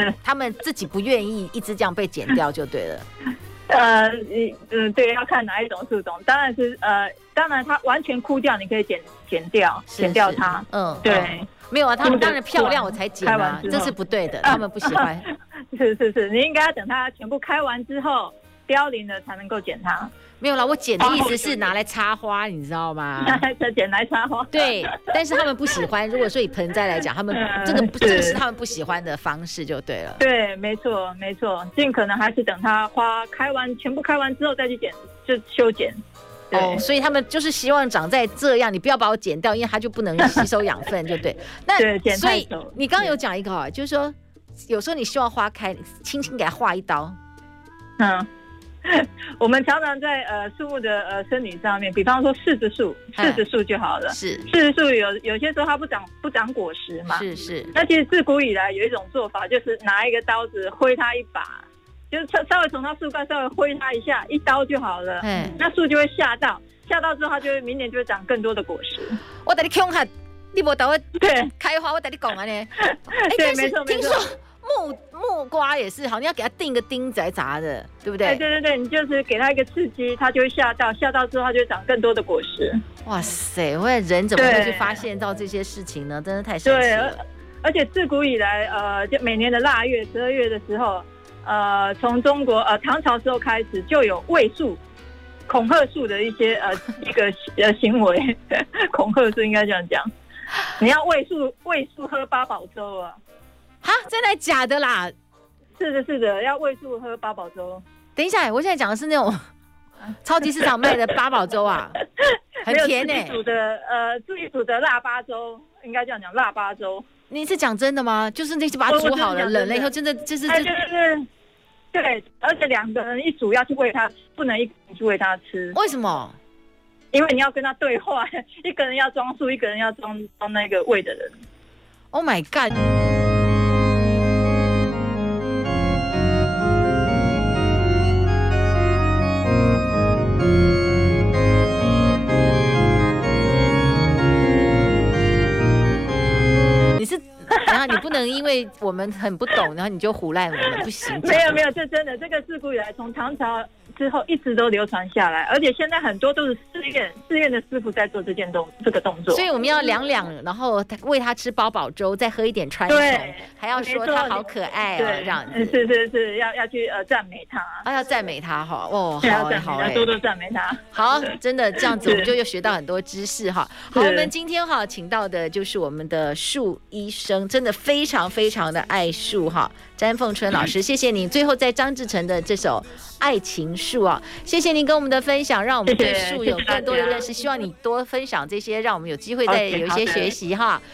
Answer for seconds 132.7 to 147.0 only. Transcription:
132.74 G#1 G#2 C4 C5 D#5
132.99 C#4
133.22 D#4
133.47 C#4
133.71 C4
133.96 A#3
134.20 C4
134.45 C#4
134.68 C4
134.92 A#3
135.16 G#3
135.40 C4
135.64 F1 F2 C#4 F5
136.12 F#1 F#2 D#4
136.60 G#1 G#2 F4
136.84 C2 C3
137.07 A#1 A#2 C#4
137.31 G#1 G#2
137.55 F#1 F#2 D#4
137.79 F4
138.03 F#4
138.27 G#4
138.51 F#4 D#5
138.74 F4
138.98 D#4
139.21 C#4
139.45 A#1 A#2 C4
139.93 G#1 G#2 D#4
140.17 F#1 F#2
140.39 F1 F2 F4 C#5
140.87 F#1 F#2
141.09 G#1 G#2
141.33 G#1 G#2 C4 C5 D#5
141.80 A#1 A#2 C#4
142.28 C2 C3 D#4 G#4 C5
142.52 G4
142.75 G#1 G#2 F4
142.99 D#4
143.22 A#1 A#2 C#4 A#4 C#5
143.46 C2 C3
143.71 C#2 C#3
143.94 D#2 D#3
144.18 C#2 C#3 F4 A#4
144.41 C2 C3
144.65 A#1 A#2
144.89 G#1 G#2
145.13 G1 G2 F4 G4
145.60 A#1 A#2 D#4
145.84 C#4
146.08 C2 C3 C4 G#4 C5
146.55 C#4
146.80 D#4

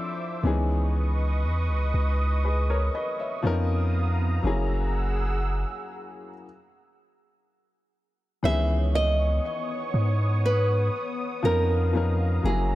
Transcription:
Already playing: F3 C4 D4 E4 A4 A#4 C5 C#5 E5 D6 E6
0.43 C#2 D#3 B3 C#4 D#4 B4 D#5 C#6 D#6
0.47 E3 G#4
1.44 E2
1.69 C#2
1.94 C#2
2.45 G#4 B4
2.70 A#4 C#5
2.95 B4 D#5
3.20 C#5 E5
3.42 F2 F3 B3 C#4 D#4 F5 A#5 D#6
3.47 A#4
4.43 F#1 F#3 A#3 C#4 E4 G#4 F#5 E6
4.47 G#4
8.43 C#2 D#3 E3 B3 C#4 C#5 E5 C#6 D#6
8.47 G#4
8.95 D#5
9.94 G#2
10.46 B4
11.43 F2 F3 B3 C#4 D#4 A#4 F5 A#5
11.47 A#4
11.93 F3 B3 C#4 D#4
11.97 A#4
12.43 F#1 F#3 A#3 C#4 E4 G#4 F#5 E6
12.47 G#4

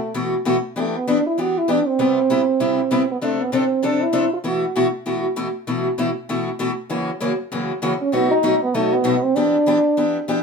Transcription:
Already playing: A3
0.14 B2 E3 A3 E4 F#4
0.45 B2 E3 A3 E4 F#4
0.76 E3 A3 B3 D4 G4
0.97 B3
1.08 E3 B3 D4 G4
1.27 E4
1.38 E3 B3 D4 F#4 G4
1.58 E4
1.68 E3 B3 D4 G4
1.88 C4
1.99 C3 G3 B3 E4 G4
2.30 C3 G3 B3 E4 G4
2.60 C3 G3 B3 E4 G4
2.91 C3 G3 B3 E4 G4
3.11 B3
3.21 C3 F3 A3 C4 D4 A4
3.42 B3
3.52 C3 F3 C4 D4 A4
3.83 C3 F3 C4 D4 A4
4.02 E4
4.13 C3 F3 C4 D4 A4
4.33 F4
4.44 B2 E3 A3 E4 F#4
4.76 B2 E3 A3 E4 F#4
5.06 B2 E3 A3 E4 F#4
5.36 B2 E3 A3 E4 F#4
5.67 B2 E3 A3 E4 F#4
5.98 B2 E3 A3 E4 F#4
6.29 B2 E3 A3 E4 F#4
6.59 B2 E3 A3 E4 F#4
6.90 F#2 C#3 E3 A#3 C#4 F#4
7.20 F#2 C#3 E3 A#3 C#4 F#4
7.52 F#2 C#3 E3 A#3 C#4 F#4
7.82 F#2 C#3 E3 A#3 C#4 F#4
8.01 C#4
8.12 B2 F#3 A3 B3 D#4 F#4
8.31 D#4
8.43 B2 F#3 A3 D#4 F#4
8.63 B3
8.74 B2 F#3 A3 D#4 F#4
8.93 B3
9.04 B2 F#3 A3 D#4 F#4
9.23 C4
9.35 E3 B3 D4 G4
9.66 E3 B3 D4 G4
9.97 E3 B3 D4 G4
10.28 E3 B3 D4 G4

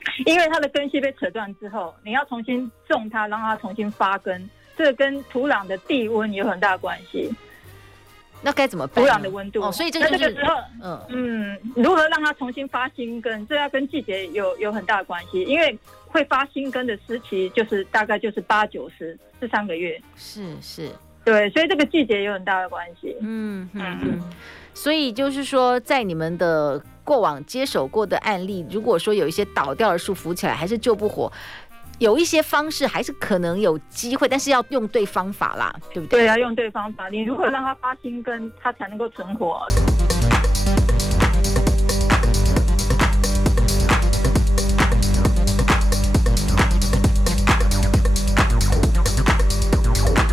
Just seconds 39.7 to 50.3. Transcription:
Already playing: G2 G3
39.77 G1 G2, cross-stick, closed hi-hat, ride, tambourine
39.88 A#2, kick, closed hi-hat, ride, tambourine
39.99 G1 F3, closed hi-hat, ride
40.10 G1 F3, cross-stick, open hi-hat, ride, tambourine
40.22 G1 A#2, closed hi-hat, ride, tambourine
40.32 G2, kick, clap, closed hi-hat, ride, tambourine
40.44 G1, cross-stick, closed hi-hat, ride, tambourine
40.55 G1, open hi-hat, ride, tambourine
40.66 G1 G3, closed hi-hat, ride, tambourine
40.77 G2, kick, closed hi-hat, ride, tambourine
40.89 G1 A#2, cross-stick, closed hi-hat, ride
41.00 G1, open hi-hat, ride, tambourine
41.11 G1 G2, closed hi-hat, ride, tambourine
41.22 A#2, kick, cross-stick, clap, closed hi-hat, ride, tambourine
41.33 G1 F3, closed hi-hat, ride
41.44 G1 G2, open hi-hat, ride, tambourine
41.56 G1 C3, cross-stick, closed hi-hat, ride, tambourine
41.67 G2, kick, closed hi-hat, ride, tambourine
41.78 G1, closed hi-hat, ride
41.89 G1, cross-stick, open hi-hat, ride, tambourine
42.01 G1, closed hi-hat, ride, tambourine
42.12 G2, kick, clap, closed hi-hat, ride, tambourine
42.23 G1 A#2, cross-stick, closed hi-hat, ride, tambourine
42.34 G1, open hi-hat, ride, tambourine
42.45 G1 G2, closed hi-hat, ride, tambourine
42.56 A#2, kick, cross-stick, closed hi-hat, ride, tambourine
42.68 G1 F3, closed hi-hat, ride
42.79 G1 G2, open hi-hat, ride, tambourine
42.90 G1 C3, cross-stick, closed hi-hat, ride, tambourine
43.01 G2, kick, clap, closed hi-hat, ride, tambourine
43.13 G1, closed hi-hat, ride
43.24 G1, cross-stick, open hi-hat, ride, tambourine
43.35 G1, closed hi-hat, ride, tambourine
43.46 G2, kick, closed hi-hat, ride, tambourine
43.57 G1 A#2, cross-stick, closed hi-hat, ride
43.68 G1, open hi-hat, ride, tambourine
43.80 G1 G2, closed hi-hat, ride, tambourine
43.91 A#2, kick, cross-stick, clap, closed hi-hat, ride, tambourine
44.02 G1 F3, closed hi-hat, ride, tambourine
44.13 G1 G2, open hi-hat, ride, tambourine
44.25 G1 C3, cross-stick, closed hi-hat, ride, tambourine
44.35 G2, kick, closed hi-hat, ride, tambourine
44.47 G1, closed hi-hat, ride
44.58 G1, cross-stick, open hi-hat, ride, tambourine
44.69 G1, closed hi-hat, ride, tambourine
44.80 G2, kick, clap, closed hi-hat, ride, tambourine
44.92 G1 A#2, cross-stick, closed hi-hat, ride
45.03 G1, open hi-hat, ride, tambourine
45.14 G1 G2, closed hi-hat, ride, tambourine
45.25 A#2, kick, cross-stick, closed hi-hat, ride, tambourine
45.36 G1 F3, closed hi-hat, ride
45.47 G1 G2, open hi-hat, ride, tambourine
45.59 G1 C3, cross-stick, closed hi-hat, ride, tambourine
45.70 G2, kick, clap, closed hi-hat, ride, tambourine
45.81 G1, closed hi-hat, ride, tambourine
45.92 G1, cross-stick, open hi-hat, ride, tambourine
46.04 G1, closed hi-hat, ride, tambourine
46.14 G2, kick, closed hi-hat, ride, tambourine
46.26 G1 A#2, cross-stick, closed hi-hat, ride, tambourine
46.37 G1, open hi-hat, ride, tambourine
46.48 G1 G2, closed hi-hat, ride, tambourine
46.59 A#2, kick, cross-stick, clap, closed hi-hat, ride, tambourine
46.71 G1 F3, closed hi-hat, ride, tambourine
46.82 G1 G2, open hi-hat, ride, tambourine
46.93 G1 C3, cross-stick, closed hi-hat, ride, tambourine
47.04 G2, kick, closed hi-hat, ride, tambourine
47.16 G1, closed hi-hat, ride
47.26 G1 F3, cross-stick, open hi-hat, ride, tambourine
47.38 G1, closed hi-hat, ride, tambourine
47.49 G2, kick, clap, closed hi-hat, ride, tambourine
47.60 G1 G2, cross-stick, closed hi-hat, ride, tambourine
47.71 G1 G2, open hi-hat, ride, tambourine
47.83 G1 G2, closed hi-hat, ride, tambourine
47.94 G2 G3, kick, closed hi-hat, ride, tambourine
48.05 G1, cross-stick, closed hi-hat, ride
48.16 G1, open hi-hat, ride, tambourine
48.28 G1, closed hi-hat, ride, tambourine
48.38 G2, kick, cross-stick, clap, closed hi-hat, ride, tambourine
48.50 G1 A#2, closed hi-hat, ride
48.61 G1, open hi-hat, ride, tambourine
48.72 G1 G2, cross-stick, closed hi-hat, ride, tambourine
48.83 A#2, kick, closed hi-hat, ride, tambourine
48.95 G1 F3, closed hi-hat, ride
49.06 G1 G2, cross-stick, open hi-hat, ride, tambourine
49.17 G1 C3, closed hi-hat, ride, tambourine
49.28 G2, kick, clap, closed hi-hat, ride, tambourine
49.39 G1, cross-stick, closed hi-hat, ride, tambourine
49.50 G1, open hi-hat, ride, tambourine
49.62 G1, closed hi-hat, ride, tambourine
49.73 G2, kick, cross-stick, closed hi-hat, ride, tambourine
49.84 G1 A#2, closed hi-hat, ride
49.95 G1, open hi-hat, ride, tambourine
50.07 G1 G2, cross-stick, closed hi-hat, ride, tambourine
50.17 A#2, kick, clap, closed hi-hat, ride, tambourine
50.29 G1 F3, closed hi-hat, ride

